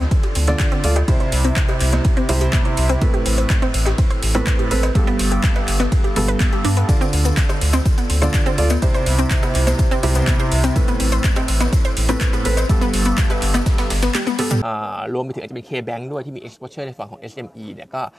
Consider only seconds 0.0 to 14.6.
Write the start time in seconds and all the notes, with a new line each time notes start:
Already playing: D3 F4 A4 D5
0.11 kick, closed hi-hat, ride
0.23 G4, closed hi-hat, ride
0.35 D2, open hi-hat, ride
0.47 D3 F4 A4 C5 D5, snare, closed hi-hat, high conga
0.60 kick, snare, clap, closed hi-hat, ride
0.72 C4, closed hi-hat
0.84 D2 F4 A4 D5, open hi-hat, ride
0.96 G4, closed hi-hat, cowbell
1.08 C3 E4 G4 C5, kick, closed hi-hat, ride
1.20 C5, closed hi-hat
1.32 C2, open hi-hat
1.44 C4, closed hi-hat
1.56 kick, snare, clap, closed hi-hat, ride
1.69 G4, closed hi-hat, cowbell
1.80 C2, clap, open hi-hat, ride
1.93 C5, snare, closed hi-hat, cowbell, high conga
2.05 kick, closed hi-hat, ride
2.17 C4, closed hi-hat
2.29 C2 C3 E4 G4 C5, open hi-hat, ride
2.41 G4, closed hi-hat
2.52 kick, snare, clap, closed hi-hat, ride, high conga
2.65 C5, closed hi-hat
2.77 C2, open hi-hat, ride
2.89 C4, closed hi-hat
3.02 A2 C4 A4 B4, kick, closed hi-hat, ride
3.14 G4, closed hi-hat
3.26 A1, open hi-hat, ride
3.38 C5, closed hi-hat
3.50 kick, snare, clap, closed hi-hat, ride
3.62 C4, closed hi-hat, ride, cowbell
3.74 A1, open hi-hat, ride
3.86 G4, snare, closed hi-hat, cowbell
3.98 kick, closed hi-hat, ride
4.10 C5, closed hi-hat, ride
4.23 A1, open hi-hat, ride
4.35 A2 C4 A4 B4, snare, closed hi-hat, high conga
4.47 kick, snare, clap, closed hi-hat, ride
4.59 G4, closed hi-hat
4.71 A1 C4 A4 B4, open hi-hat, ride
4.83 C5, closed hi-hat, cowbell
4.95 G2 B3 G4 A4, kick, closed hi-hat, ride
5.07 B3, closed hi-hat
5.19 G1, open hi-hat
5.32 G4, closed hi-hat
5.44 kick, snare, clap, closed hi-hat, ride
5.56 B4, closed hi-hat, cowbell
5.68 G1, clap, open hi-hat, ride
5.80 B3, snare, closed hi-hat, cowbell, high conga
5.92 kick, closed hi-hat, ride
6.04 G4, closed hi-hat
6.16 G1 G2 B2 B3 G4 A4, open hi-hat, ride
6.28 B4, closed hi-hat
6.40 kick, snare, clap, closed hi-hat, ride, high conga
6.53 G4, closed hi-hat
6.64 G2 D4, open hi-hat, ride
6.77 B3, closed hi-hat
6.89 D3 F4 A4 D5, kick, closed hi-hat, ride, cabasa
7.01 C4, closed hi-hat, cabasa
7.13 D2, open hi-hat, ride
7.25 B3, closed hi-hat, cabasa
7.37 kick, snare, clap, closed hi-hat, ride, cabasa
7.49 C5, cross-stick, closed hi-hat, ride, cowbell, cabasa
7.61 D2, open hi-hat, ride
7.73 C4, snare, closed hi-hat, cowbell, cabasa
7.86 kick, closed hi-hat, ride, cabasa
7.98 B3, closed hi-hat, ride, cabasa
8.10 D2, open hi-hat, ride
8.22 D3 F4 A4 C5 D5, snare, closed hi-hat, high conga, cabasa
8.34 kick, snare, clap, closed hi-hat, ride, cabasa
8.46 C4, cross-stick, closed hi-hat, cabasa
8.58 D2 F4 A4 D5, open hi-hat, ride
8.70 B3, closed hi-hat, cowbell, cabasa
8.82 C3 E4 G4 C5, kick, closed hi-hat, ride, cabasa
8.94 C5, closed hi-hat, cabasa
9.06 C2, open hi-hat
9.19 C4, closed hi-hat, cabasa
9.30 kick, snare, clap, closed hi-hat, ride, cabasa
9.43 B3, cross-stick, closed hi-hat, cowbell, cabasa
9.55 C2, clap, open hi-hat, ride
9.67 C5, snare, closed hi-hat, cowbell, high conga, cabasa
9.79 kick, closed hi-hat, ride, cabasa
9.91 C4, closed hi-hat, cabasa
10.03 C2 C3 E4 G4 C5, open hi-hat, ride
10.15 B3, closed hi-hat, cabasa
10.27 kick, snare, clap, closed hi-hat, ride, high conga, cabasa
10.39 C5, cross-stick, closed hi-hat, cabasa
10.52 C2, open hi-hat, ride
10.64 C4, closed hi-hat, cabasa
10.76 A2 C4 A4 B4, kick, closed hi-hat, ride, cabasa
10.88 B3, closed hi-hat, cabasa
11.00 A1, open hi-hat, ride
11.12 C5, closed hi-hat, cabasa
11.24 kick, snare, clap, closed hi-hat, ride, cabasa
11.36 C4, cross-stick, closed hi-hat, ride, cowbell, cabasa
11.48 A1, open hi-hat, ride
11.60 B3, snare, closed hi-hat, cowbell, cabasa
11.73 kick, closed hi-hat, ride, cabasa
11.84 C5, closed hi-hat, ride, cabasa
11.97 A1, open hi-hat, ride
12.09 A2 C4 A4 B4, snare, closed hi-hat, high conga, cabasa
12.20 kick, snare, clap, closed hi-hat, ride, cabasa
12.33 B3, cross-stick, closed hi-hat, cabasa
12.45 A1 C4 A4 B4, open hi-hat, ride
12.57 C5, closed hi-hat, cowbell, cabasa
12.69 G2 B3 G4 A4, kick, closed hi-hat, ride, cabasa
12.81 B3, closed hi-hat, cabasa
12.94 G1, open hi-hat
13.05 B3, closed hi-hat, cabasa
13.18 kick, snare, clap, closed hi-hat, ride, cabasa
13.30 B4, cross-stick, closed hi-hat, cowbell, cabasa
13.42 G1, clap, open hi-hat, ride
13.54 B3, snare, closed hi-hat, cowbell, high conga, cabasa
13.66 kick, snare, closed hi-hat, ride, cabasa
13.78 B3, snare, closed hi-hat, ride, cabasa
13.90 G1, snare, open hi-hat, ride
14.02 B3, snare, closed hi-hat, ride, cabasa
14.15 G4, snare, clap, closed hi-hat, high tom, ride, high conga, cabasa
14.27 B3, cross-stick, closed hi-hat, high tom, cabasa
14.39 B3 G4 A4, open hi-hat, ride
14.50 G3, closed hi-hat, mid tom, high conga, cabasa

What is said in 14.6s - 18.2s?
รวมไปถึงอาจจะเป็น K-Bank ด้วยที่มี exposure ในฝั่งของ SME เนี่ยก็